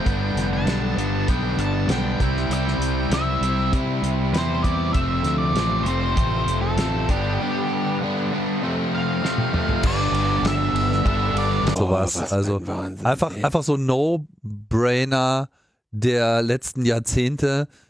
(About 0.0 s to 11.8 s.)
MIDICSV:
0, 0, Header, 1, 5, 480
1, 0, Start_track
1, 0, Tempo, 610376
1, 49, Time_signature, 4, 2, 24, 8
1, 9244, End_track
2, 0, Start_track
2, 0, Title_t, "Lead electric guitar"
2, 0, Program_c, 0, 29
2, 0, Note_on_c, 0, 79, 83
2, 372, Note_off_c, 0, 79, 0
2, 418, Note_on_c, 0, 81, 98
2, 1012, Note_off_c, 0, 81, 0
2, 1015, Note_on_c, 0, 79, 95
2, 1237, Note_off_c, 0, 79, 0
2, 1263, Note_on_c, 0, 81, 91
2, 1501, Note_off_c, 0, 81, 0
2, 1504, Note_on_c, 0, 79, 83
2, 1985, Note_off_c, 0, 79, 0
2, 1995, Note_on_c, 0, 79, 92
2, 2433, Note_off_c, 0, 79, 0
2, 2467, Note_on_c, 0, 76, 61
2, 2909, Note_off_c, 0, 76, 0
2, 3412, Note_on_c, 0, 72, 86
2, 3638, Note_on_c, 0, 74, 84
2, 3660, Note_off_c, 0, 72, 0
2, 3874, Note_off_c, 0, 74, 0
2, 3877, Note_on_c, 0, 76, 100
2, 4227, Note_off_c, 0, 76, 0
2, 4231, Note_on_c, 0, 74, 89
2, 4585, Note_on_c, 0, 72, 92
2, 4614, Note_off_c, 0, 74, 0
2, 5169, Note_off_c, 0, 72, 0
2, 5200, Note_on_c, 0, 69, 83
2, 5579, Note_off_c, 0, 69, 0
2, 5581, Note_on_c, 0, 67, 68
2, 6267, Note_off_c, 0, 67, 0
2, 7035, Note_on_c, 0, 77, 80
2, 7757, Note_off_c, 0, 77, 0
2, 7760, Note_on_c, 0, 74, 87
2, 8235, Note_off_c, 0, 74, 0
2, 8238, Note_on_c, 0, 76, 79
2, 8697, Note_off_c, 0, 76, 0
2, 8707, Note_on_c, 0, 76, 95
2, 8946, Note_off_c, 0, 76, 0
2, 8951, Note_on_c, 0, 74, 84
2, 9181, Note_off_c, 0, 74, 0
2, 9190, Note_on_c, 0, 74, 85
2, 9244, Note_off_c, 0, 74, 0
2, 9244, End_track
3, 0, Start_track
3, 0, Title_t, "Overdriven electric guitar"
3, 0, Program_c, 1, 29
3, 39, Note_on_c, 1, 43, 81
3, 42, Note_on_c, 1, 50, 94
3, 46, Note_on_c, 1, 55, 92
3, 51, Note_on_c, 1, 59, 83
3, 54, Note_on_c, 1, 62, 97
3, 506, Note_off_c, 1, 43, 0
3, 514, Note_off_c, 1, 50, 0
3, 515, Note_on_c, 1, 43, 68
3, 523, Note_on_c, 1, 50, 80
3, 525, Note_off_c, 1, 59, 0
3, 525, Note_off_c, 1, 62, 0
3, 528, Note_off_c, 1, 55, 0
3, 531, Note_on_c, 1, 55, 73
3, 534, Note_on_c, 1, 59, 83
3, 535, Note_on_c, 1, 62, 80
3, 758, Note_off_c, 1, 43, 0
3, 764, Note_off_c, 1, 50, 0
3, 768, Note_on_c, 1, 43, 75
3, 771, Note_off_c, 1, 59, 0
3, 772, Note_off_c, 1, 55, 0
3, 773, Note_on_c, 1, 50, 71
3, 775, Note_off_c, 1, 62, 0
3, 776, Note_on_c, 1, 55, 70
3, 780, Note_on_c, 1, 59, 80
3, 784, Note_on_c, 1, 62, 81
3, 1000, Note_off_c, 1, 43, 0
3, 1007, Note_off_c, 1, 50, 0
3, 1009, Note_on_c, 1, 43, 82
3, 1013, Note_off_c, 1, 59, 0
3, 1016, Note_on_c, 1, 50, 89
3, 1017, Note_off_c, 1, 55, 0
3, 1017, Note_off_c, 1, 62, 0
3, 1020, Note_on_c, 1, 55, 99
3, 1023, Note_on_c, 1, 59, 96
3, 1026, Note_on_c, 1, 62, 99
3, 1487, Note_off_c, 1, 43, 0
3, 1491, Note_off_c, 1, 50, 0
3, 1496, Note_on_c, 1, 43, 73
3, 1499, Note_off_c, 1, 59, 0
3, 1500, Note_on_c, 1, 50, 78
3, 1501, Note_off_c, 1, 55, 0
3, 1504, Note_on_c, 1, 55, 76
3, 1505, Note_off_c, 1, 62, 0
3, 1508, Note_on_c, 1, 59, 86
3, 1514, Note_on_c, 1, 62, 78
3, 1720, Note_off_c, 1, 43, 0
3, 1722, Note_off_c, 1, 50, 0
3, 1726, Note_off_c, 1, 59, 0
3, 1729, Note_off_c, 1, 62, 0
3, 1737, Note_off_c, 1, 55, 0
3, 1739, Note_on_c, 1, 48, 80
3, 1741, Note_on_c, 1, 55, 82
3, 1746, Note_on_c, 1, 60, 82
3, 1748, Note_on_c, 1, 64, 101
3, 1968, Note_off_c, 1, 48, 0
3, 1978, Note_on_c, 1, 48, 83
3, 1982, Note_off_c, 1, 55, 0
3, 1982, Note_off_c, 1, 64, 0
3, 1984, Note_off_c, 1, 60, 0
3, 1985, Note_on_c, 1, 55, 87
3, 1987, Note_on_c, 1, 60, 88
3, 1992, Note_on_c, 1, 64, 102
3, 2452, Note_off_c, 1, 48, 0
3, 2461, Note_off_c, 1, 55, 0
3, 2462, Note_on_c, 1, 48, 75
3, 2464, Note_off_c, 1, 64, 0
3, 2465, Note_on_c, 1, 55, 78
3, 2471, Note_off_c, 1, 60, 0
3, 2473, Note_on_c, 1, 64, 85
3, 2474, Note_on_c, 1, 60, 78
3, 2689, Note_off_c, 1, 48, 0
3, 2698, Note_on_c, 1, 48, 76
3, 2702, Note_off_c, 1, 55, 0
3, 2705, Note_off_c, 1, 60, 0
3, 2705, Note_off_c, 1, 64, 0
3, 2705, Note_on_c, 1, 55, 78
3, 2714, Note_on_c, 1, 60, 80
3, 2714, Note_on_c, 1, 64, 79
3, 2926, Note_off_c, 1, 48, 0
3, 2936, Note_on_c, 1, 48, 89
3, 2939, Note_off_c, 1, 60, 0
3, 2942, Note_off_c, 1, 55, 0
3, 2942, Note_off_c, 1, 64, 0
3, 2945, Note_on_c, 1, 55, 93
3, 2949, Note_on_c, 1, 60, 99
3, 2951, Note_on_c, 1, 64, 103
3, 3410, Note_off_c, 1, 48, 0
3, 3419, Note_on_c, 1, 48, 76
3, 3420, Note_off_c, 1, 55, 0
3, 3420, Note_off_c, 1, 60, 0
3, 3422, Note_off_c, 1, 64, 0
3, 3423, Note_on_c, 1, 55, 79
3, 3429, Note_on_c, 1, 60, 80
3, 3431, Note_on_c, 1, 64, 79
3, 3646, Note_off_c, 1, 48, 0
3, 3652, Note_off_c, 1, 60, 0
3, 3656, Note_on_c, 1, 48, 68
3, 3657, Note_off_c, 1, 55, 0
3, 3658, Note_off_c, 1, 64, 0
3, 3660, Note_on_c, 1, 55, 76
3, 3662, Note_on_c, 1, 60, 78
3, 3668, Note_on_c, 1, 64, 89
3, 3881, Note_off_c, 1, 48, 0
3, 3884, Note_off_c, 1, 60, 0
3, 3887, Note_off_c, 1, 64, 0
3, 3889, Note_on_c, 1, 41, 84
3, 3894, Note_on_c, 1, 48, 98
3, 3899, Note_off_c, 1, 55, 0
3, 3902, Note_on_c, 1, 53, 92
3, 3905, Note_on_c, 1, 57, 97
3, 3909, Note_on_c, 1, 60, 89
3, 4364, Note_off_c, 1, 41, 0
3, 4370, Note_off_c, 1, 48, 0
3, 4374, Note_on_c, 1, 41, 73
3, 4377, Note_off_c, 1, 53, 0
3, 4380, Note_off_c, 1, 57, 0
3, 4380, Note_on_c, 1, 48, 74
3, 4383, Note_off_c, 1, 60, 0
3, 4386, Note_on_c, 1, 53, 84
3, 4389, Note_on_c, 1, 57, 87
3, 4393, Note_on_c, 1, 60, 81
3, 4602, Note_off_c, 1, 41, 0
3, 4602, Note_off_c, 1, 48, 0
3, 4608, Note_off_c, 1, 53, 0
3, 4611, Note_on_c, 1, 41, 66
3, 4612, Note_on_c, 1, 48, 72
3, 4616, Note_off_c, 1, 57, 0
3, 4617, Note_on_c, 1, 53, 72
3, 4621, Note_off_c, 1, 60, 0
3, 4625, Note_on_c, 1, 57, 75
3, 4630, Note_on_c, 1, 60, 79
3, 4838, Note_off_c, 1, 41, 0
3, 4845, Note_off_c, 1, 48, 0
3, 4847, Note_on_c, 1, 41, 82
3, 4849, Note_off_c, 1, 53, 0
3, 4854, Note_off_c, 1, 57, 0
3, 4854, Note_on_c, 1, 48, 96
3, 4855, Note_off_c, 1, 60, 0
3, 4858, Note_on_c, 1, 53, 98
3, 4863, Note_on_c, 1, 57, 89
3, 4865, Note_on_c, 1, 60, 94
3, 5325, Note_off_c, 1, 41, 0
3, 5334, Note_off_c, 1, 48, 0
3, 5335, Note_on_c, 1, 41, 76
3, 5337, Note_off_c, 1, 53, 0
3, 5343, Note_off_c, 1, 57, 0
3, 5344, Note_off_c, 1, 60, 0
3, 5344, Note_on_c, 1, 48, 72
3, 5346, Note_on_c, 1, 53, 70
3, 5352, Note_on_c, 1, 57, 74
3, 5354, Note_on_c, 1, 60, 79
3, 5561, Note_off_c, 1, 41, 0
3, 5565, Note_off_c, 1, 48, 0
3, 5567, Note_off_c, 1, 53, 0
3, 5570, Note_off_c, 1, 57, 0
3, 5571, Note_off_c, 1, 60, 0
3, 5585, Note_on_c, 1, 43, 75
3, 5585, Note_on_c, 1, 50, 85
3, 5591, Note_on_c, 1, 55, 87
3, 5597, Note_on_c, 1, 62, 97
3, 5599, Note_on_c, 1, 59, 90
3, 5814, Note_off_c, 1, 43, 0
3, 5820, Note_off_c, 1, 50, 0
3, 5821, Note_off_c, 1, 55, 0
3, 5823, Note_on_c, 1, 43, 91
3, 5828, Note_off_c, 1, 59, 0
3, 5830, Note_on_c, 1, 50, 99
3, 5830, Note_on_c, 1, 55, 97
3, 5834, Note_off_c, 1, 62, 0
3, 5838, Note_on_c, 1, 59, 97
3, 5843, Note_on_c, 1, 62, 104
3, 6293, Note_off_c, 1, 43, 0
3, 6302, Note_on_c, 1, 43, 67
3, 6305, Note_off_c, 1, 50, 0
3, 6305, Note_off_c, 1, 55, 0
3, 6311, Note_off_c, 1, 59, 0
3, 6314, Note_on_c, 1, 50, 70
3, 6315, Note_on_c, 1, 55, 74
3, 6318, Note_off_c, 1, 62, 0
3, 6320, Note_on_c, 1, 59, 80
3, 6327, Note_on_c, 1, 62, 80
3, 6538, Note_off_c, 1, 43, 0
3, 6543, Note_off_c, 1, 50, 0
3, 6546, Note_off_c, 1, 55, 0
3, 6548, Note_on_c, 1, 43, 71
3, 6550, Note_off_c, 1, 59, 0
3, 6552, Note_on_c, 1, 50, 73
3, 6554, Note_off_c, 1, 62, 0
3, 6556, Note_on_c, 1, 55, 83
3, 6559, Note_on_c, 1, 59, 84
3, 6563, Note_on_c, 1, 62, 80
3, 6767, Note_off_c, 1, 43, 0
3, 6769, Note_off_c, 1, 50, 0
3, 6771, Note_off_c, 1, 55, 0
3, 6773, Note_off_c, 1, 59, 0
3, 6775, Note_off_c, 1, 62, 0
3, 6782, Note_on_c, 1, 41, 85
3, 6789, Note_on_c, 1, 48, 92
3, 6790, Note_on_c, 1, 53, 86
3, 6795, Note_on_c, 1, 57, 93
3, 6801, Note_on_c, 1, 60, 99
3, 7248, Note_off_c, 1, 41, 0
3, 7255, Note_off_c, 1, 48, 0
3, 7257, Note_on_c, 1, 41, 75
3, 7258, Note_off_c, 1, 53, 0
3, 7260, Note_off_c, 1, 57, 0
3, 7264, Note_on_c, 1, 48, 79
3, 7267, Note_off_c, 1, 60, 0
3, 7268, Note_on_c, 1, 53, 79
3, 7269, Note_on_c, 1, 57, 80
3, 7277, Note_on_c, 1, 60, 72
3, 7491, Note_off_c, 1, 41, 0
3, 7493, Note_off_c, 1, 48, 0
3, 7499, Note_off_c, 1, 53, 0
3, 7500, Note_on_c, 1, 41, 68
3, 7502, Note_off_c, 1, 57, 0
3, 7502, Note_on_c, 1, 48, 74
3, 7508, Note_off_c, 1, 60, 0
3, 7508, Note_on_c, 1, 53, 74
3, 7512, Note_on_c, 1, 57, 83
3, 7517, Note_on_c, 1, 60, 80
3, 7723, Note_off_c, 1, 41, 0
3, 7724, Note_off_c, 1, 48, 0
3, 7727, Note_off_c, 1, 53, 0
3, 7728, Note_off_c, 1, 57, 0
3, 7731, Note_off_c, 1, 60, 0
3, 7734, Note_on_c, 1, 43, 87
3, 7743, Note_on_c, 1, 50, 91
3, 7752, Note_on_c, 1, 55, 87
3, 7755, Note_on_c, 1, 59, 97
3, 7763, Note_on_c, 1, 62, 101
3, 8673, Note_off_c, 1, 43, 0
3, 8682, Note_off_c, 1, 50, 0
3, 8682, Note_on_c, 1, 43, 80
3, 8686, Note_off_c, 1, 55, 0
3, 8688, Note_off_c, 1, 59, 0
3, 8691, Note_on_c, 1, 50, 76
3, 8692, Note_off_c, 1, 62, 0
3, 8700, Note_on_c, 1, 55, 88
3, 8705, Note_on_c, 1, 59, 78
3, 8713, Note_on_c, 1, 62, 94
3, 9244, Note_off_c, 1, 43, 0
3, 9244, Note_off_c, 1, 50, 0
3, 9244, Note_off_c, 1, 55, 0
3, 9244, Note_off_c, 1, 59, 0
3, 9244, Note_off_c, 1, 62, 0
3, 9244, End_track
4, 0, Start_track
4, 0, Title_t, "Fingered electric bass"
4, 0, Program_c, 2, 33
4, 47, Note_on_c, 2, 31, 78
4, 267, Note_off_c, 2, 31, 0
4, 271, Note_on_c, 2, 29, 78
4, 499, Note_off_c, 2, 29, 0
4, 515, Note_on_c, 2, 35, 82
4, 741, Note_off_c, 2, 35, 0
4, 753, Note_on_c, 2, 31, 77
4, 980, Note_off_c, 2, 31, 0
4, 1008, Note_on_c, 2, 35, 77
4, 1229, Note_off_c, 2, 35, 0
4, 1233, Note_on_c, 2, 31, 78
4, 1461, Note_off_c, 2, 31, 0
4, 1471, Note_on_c, 2, 35, 85
4, 1700, Note_off_c, 2, 35, 0
4, 1724, Note_on_c, 2, 36, 78
4, 1947, Note_off_c, 2, 36, 0
4, 1956, Note_on_c, 2, 36, 81
4, 2183, Note_off_c, 2, 36, 0
4, 2188, Note_on_c, 2, 36, 80
4, 2419, Note_off_c, 2, 36, 0
4, 2439, Note_on_c, 2, 36, 82
4, 2665, Note_off_c, 2, 36, 0
4, 2682, Note_on_c, 2, 36, 79
4, 2907, Note_off_c, 2, 36, 0
4, 2929, Note_on_c, 2, 48, 77
4, 3150, Note_off_c, 2, 48, 0
4, 3162, Note_on_c, 2, 36, 82
4, 3387, Note_off_c, 2, 36, 0
4, 3401, Note_on_c, 2, 40, 88
4, 3857, Note_off_c, 2, 40, 0
4, 3883, Note_on_c, 2, 29, 77
4, 4108, Note_off_c, 2, 29, 0
4, 4116, Note_on_c, 2, 38, 79
4, 4344, Note_off_c, 2, 38, 0
4, 4351, Note_on_c, 2, 33, 85
4, 4581, Note_off_c, 2, 33, 0
4, 4596, Note_on_c, 2, 29, 83
4, 4824, Note_off_c, 2, 29, 0
4, 4849, Note_on_c, 2, 33, 82
4, 5071, Note_off_c, 2, 33, 0
4, 5083, Note_on_c, 2, 29, 75
4, 5308, Note_off_c, 2, 29, 0
4, 5320, Note_on_c, 2, 33, 87
4, 5546, Note_off_c, 2, 33, 0
4, 5571, Note_on_c, 2, 31, 79
4, 5792, Note_off_c, 2, 31, 0
4, 7732, Note_on_c, 2, 31, 87
4, 7954, Note_off_c, 2, 31, 0
4, 7958, Note_on_c, 2, 31, 90
4, 8191, Note_off_c, 2, 31, 0
4, 8199, Note_on_c, 2, 31, 89
4, 8430, Note_off_c, 2, 31, 0
4, 8440, Note_on_c, 2, 31, 84
4, 8671, Note_off_c, 2, 31, 0
4, 8692, Note_on_c, 2, 31, 85
4, 8911, Note_off_c, 2, 31, 0
4, 8916, Note_on_c, 2, 31, 89
4, 9144, Note_off_c, 2, 31, 0
4, 9149, Note_on_c, 2, 31, 91
4, 9244, Note_off_c, 2, 31, 0
4, 9244, End_track
5, 0, Start_track
5, 0, Title_t, "Drums"
5, 50, Note_on_c, 9, 36, 97
5, 50, Note_on_c, 9, 42, 70
5, 128, Note_off_c, 9, 42, 0
5, 129, Note_off_c, 9, 36, 0
5, 294, Note_on_c, 9, 42, 52
5, 303, Note_on_c, 9, 38, 28
5, 373, Note_off_c, 9, 42, 0
5, 381, Note_off_c, 9, 38, 0
5, 527, Note_on_c, 9, 42, 70
5, 536, Note_on_c, 9, 38, 96
5, 606, Note_off_c, 9, 42, 0
5, 614, Note_off_c, 9, 38, 0
5, 775, Note_on_c, 9, 42, 53
5, 853, Note_off_c, 9, 42, 0
5, 1009, Note_on_c, 9, 42, 68
5, 1011, Note_on_c, 9, 36, 97
5, 1087, Note_off_c, 9, 42, 0
5, 1090, Note_off_c, 9, 36, 0
5, 1248, Note_on_c, 9, 42, 55
5, 1327, Note_off_c, 9, 42, 0
5, 1486, Note_on_c, 9, 42, 82
5, 1495, Note_on_c, 9, 38, 101
5, 1565, Note_off_c, 9, 42, 0
5, 1573, Note_off_c, 9, 38, 0
5, 1732, Note_on_c, 9, 36, 94
5, 1733, Note_on_c, 9, 42, 54
5, 1811, Note_off_c, 9, 36, 0
5, 1812, Note_off_c, 9, 42, 0
5, 1863, Note_on_c, 9, 38, 28
5, 1942, Note_off_c, 9, 38, 0
5, 1975, Note_on_c, 9, 42, 79
5, 2054, Note_off_c, 9, 42, 0
5, 2105, Note_on_c, 9, 38, 28
5, 2183, Note_off_c, 9, 38, 0
5, 2216, Note_on_c, 9, 42, 58
5, 2294, Note_off_c, 9, 42, 0
5, 2450, Note_on_c, 9, 42, 80
5, 2459, Note_on_c, 9, 38, 102
5, 2529, Note_off_c, 9, 42, 0
5, 2537, Note_off_c, 9, 38, 0
5, 2696, Note_on_c, 9, 42, 58
5, 2774, Note_off_c, 9, 42, 0
5, 2933, Note_on_c, 9, 36, 97
5, 2936, Note_on_c, 9, 42, 76
5, 3012, Note_off_c, 9, 36, 0
5, 3015, Note_off_c, 9, 42, 0
5, 3175, Note_on_c, 9, 42, 55
5, 3254, Note_off_c, 9, 42, 0
5, 3417, Note_on_c, 9, 42, 81
5, 3426, Note_on_c, 9, 38, 98
5, 3496, Note_off_c, 9, 42, 0
5, 3504, Note_off_c, 9, 38, 0
5, 3651, Note_on_c, 9, 36, 79
5, 3653, Note_on_c, 9, 42, 54
5, 3730, Note_off_c, 9, 36, 0
5, 3732, Note_off_c, 9, 42, 0
5, 3888, Note_on_c, 9, 42, 70
5, 3890, Note_on_c, 9, 36, 101
5, 3967, Note_off_c, 9, 42, 0
5, 3969, Note_off_c, 9, 36, 0
5, 4124, Note_on_c, 9, 42, 56
5, 4133, Note_on_c, 9, 38, 28
5, 4203, Note_off_c, 9, 42, 0
5, 4211, Note_off_c, 9, 38, 0
5, 4369, Note_on_c, 9, 42, 72
5, 4378, Note_on_c, 9, 38, 99
5, 4448, Note_off_c, 9, 42, 0
5, 4457, Note_off_c, 9, 38, 0
5, 4609, Note_on_c, 9, 42, 54
5, 4688, Note_off_c, 9, 42, 0
5, 4852, Note_on_c, 9, 42, 72
5, 4854, Note_on_c, 9, 36, 99
5, 4931, Note_off_c, 9, 42, 0
5, 4932, Note_off_c, 9, 36, 0
5, 5095, Note_on_c, 9, 42, 52
5, 5174, Note_off_c, 9, 42, 0
5, 5329, Note_on_c, 9, 42, 80
5, 5338, Note_on_c, 9, 38, 104
5, 5408, Note_off_c, 9, 42, 0
5, 5416, Note_off_c, 9, 38, 0
5, 5574, Note_on_c, 9, 42, 56
5, 5575, Note_on_c, 9, 36, 94
5, 5653, Note_off_c, 9, 42, 0
5, 5654, Note_off_c, 9, 36, 0
5, 7273, Note_on_c, 9, 38, 55
5, 7351, Note_off_c, 9, 38, 0
5, 7377, Note_on_c, 9, 48, 56
5, 7456, Note_off_c, 9, 48, 0
5, 7503, Note_on_c, 9, 45, 73
5, 7581, Note_off_c, 9, 45, 0
5, 7620, Note_on_c, 9, 43, 73
5, 7699, Note_off_c, 9, 43, 0
5, 7732, Note_on_c, 9, 49, 119
5, 7737, Note_on_c, 9, 36, 116
5, 7811, Note_off_c, 9, 49, 0
5, 7815, Note_off_c, 9, 36, 0
5, 7978, Note_on_c, 9, 51, 67
5, 8057, Note_off_c, 9, 51, 0
5, 8216, Note_on_c, 9, 51, 93
5, 8224, Note_on_c, 9, 38, 110
5, 8294, Note_off_c, 9, 51, 0
5, 8303, Note_off_c, 9, 38, 0
5, 8460, Note_on_c, 9, 51, 71
5, 8539, Note_off_c, 9, 51, 0
5, 8588, Note_on_c, 9, 38, 32
5, 8667, Note_off_c, 9, 38, 0
5, 8696, Note_on_c, 9, 36, 106
5, 8700, Note_on_c, 9, 51, 89
5, 8774, Note_off_c, 9, 36, 0
5, 8779, Note_off_c, 9, 51, 0
5, 8939, Note_on_c, 9, 51, 71
5, 9017, Note_off_c, 9, 51, 0
5, 9174, Note_on_c, 9, 51, 100
5, 9183, Note_on_c, 9, 38, 113
5, 9244, Note_off_c, 9, 38, 0
5, 9244, Note_off_c, 9, 51, 0
5, 9244, End_track
0, 0, End_of_file